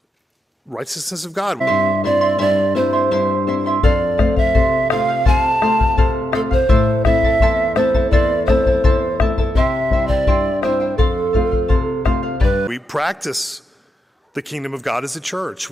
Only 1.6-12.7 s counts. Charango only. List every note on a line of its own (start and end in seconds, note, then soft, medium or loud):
1.67 2.03 E4 medium
1.67 2.04 G4 medium
1.67 2.03 C5 medium
1.67 2.04 E5 medium
1.67 2.04 C6 medium
2.04 2.21 E4 medium
2.04 2.22 C5 medium
2.04 2.21 E5 medium
2.04 2.20 C6 medium
2.21 2.37 E4 soft
2.21 2.38 E5 soft
2.21 2.38 C6 medium
2.38 2.74 E4 medium
2.38 2.75 G4 medium
2.38 2.74 C5 medium
2.38 2.74 E5 medium
2.38 2.75 C6 medium
2.75 2.93 E4 medium
2.75 2.93 C5 medium
2.75 2.92 E5 medium
2.75 2.92 C6 medium
2.93 3.10 E4 soft
2.93 3.11 E5 soft
2.93 3.11 C6 soft
3.11 3.47 E4 medium
3.11 3.47 G4 medium
3.11 3.46 C5 medium
3.11 3.47 E5 medium
3.11 3.47 C6 medium
3.47 3.66 E4 medium
3.47 3.65 C5 medium
3.47 3.66 E5 medium
3.47 3.65 C6 medium
3.66 3.83 E4 soft
3.66 3.84 E5 soft
3.66 3.84 C6 medium
3.83 4.16 A4 medium
3.83 4.18 C5 medium
3.83 4.18 F5 medium
4.18 4.36 A4 medium
4.18 4.37 C5 medium
4.18 4.35 F5 medium
4.36 4.54 C5 soft
4.36 4.54 F5 soft
4.54 4.89 A4 medium
4.54 4.90 C5 medium
4.90 5.08 A4 medium
4.90 5.08 C5 medium
4.90 5.07 F5 medium
5.08 5.25 C5 soft
5.08 5.25 F5 medium
5.25 5.61 A4 medium
5.25 5.62 C5 medium
5.25 5.62 F5 medium
5.62 5.80 A4 medium
5.62 5.80 C5 medium
5.62 5.78 F5 medium
5.80 5.97 C5 soft
5.80 5.97 F5 soft
5.97 6.31 A4 medium
5.97 6.32 C5 medium
5.97 6.32 F5 medium
6.32 6.51 A4 medium
6.32 6.51 C5 medium
6.32 6.50 F5 medium
6.51 6.68 C5 soft
6.51 6.69 F5 medium
6.69 7.05 E4 medium
6.69 7.05 A4 medium
6.69 7.05 C5 medium
6.69 7.04 E5 medium
6.69 7.06 A5 medium
7.06 7.23 E4 medium
7.06 7.24 A4 medium
7.06 7.23 E5 medium
7.06 7.23 A5 medium
7.24 7.41 E4 soft
7.24 7.42 A4 soft
7.24 7.42 A5 medium
7.42 7.76 E4 medium
7.42 7.76 A4 medium
7.42 7.77 C5 medium
7.42 7.75 E5 medium
7.42 7.77 A5 medium
7.77 7.94 E4 medium
7.77 7.94 A4 medium
7.77 7.95 E5 medium
7.77 7.93 A5 medium
7.94 8.12 E4 medium
7.94 8.12 A4 medium
7.94 8.12 A5 medium
8.12 8.47 E4 medium
8.12 8.48 A4 medium
8.12 8.48 C5 medium
8.12 8.46 E5 medium
8.12 8.48 A5 medium
8.48 8.66 E4 medium
8.48 8.66 A4 medium
8.48 8.66 E5 soft
8.48 8.66 A5 medium
8.67 8.83 E4 soft
8.67 8.83 A4 soft
8.67 8.84 A5 soft
8.84 9.20 E4 medium
8.84 9.20 A4 medium
8.84 9.20 C5 medium
8.84 9.19 E5 medium
8.84 9.20 A5 medium
9.20 9.38 E4 medium
9.20 9.38 A4 medium
9.20 9.37 E5 medium
9.20 9.37 A5 medium
9.38 9.56 E4 soft
9.38 9.56 A4 medium
9.38 9.56 A5 medium
9.57 9.92 E4 medium
9.57 9.92 G4 medium
9.57 9.92 C5 medium
9.57 9.91 E5 medium
9.57 9.92 G5 medium
9.93 10.10 E4 soft
9.93 10.10 C5 medium
9.93 10.10 E5 medium
9.93 10.09 G5 medium
10.10 10.26 E4 soft
10.10 10.27 C5 soft
10.10 10.27 G5 soft
10.27 10.62 E4 medium
10.27 10.63 G4 medium
10.27 10.63 C5 medium
10.27 10.62 E5 medium
10.27 10.63 G5 medium
10.63 10.80 E4 medium
10.63 10.80 C5 medium
10.63 10.81 E5 medium
10.63 10.79 G5 medium
10.80 10.99 E4 soft
10.80 10.97 C5 soft
10.80 10.97 G5 medium
10.98 11.32 A4 medium
10.98 11.33 C5 medium
10.98 11.34 F5 medium
11.33 11.51 A4 medium
11.33 11.52 C5 medium
11.33 11.50 F5 medium
11.51 11.68 C5 soft
11.51 11.68 F5 soft
11.68 12.04 A4 medium
11.68 12.04 C5 medium
11.68 12.05 F5 medium
12.05 12.23 A4 medium
12.05 12.22 C5 medium
12.05 12.22 F5 medium
12.23 12.39 C5 soft
12.23 12.40 F5 medium
12.40 12.67 G4 medium
12.40 12.67 B4 medium
12.40 12.67 D5 medium
12.40 12.67 G5 medium
12.40 12.67 B5 medium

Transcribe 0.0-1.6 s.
righteousness of God.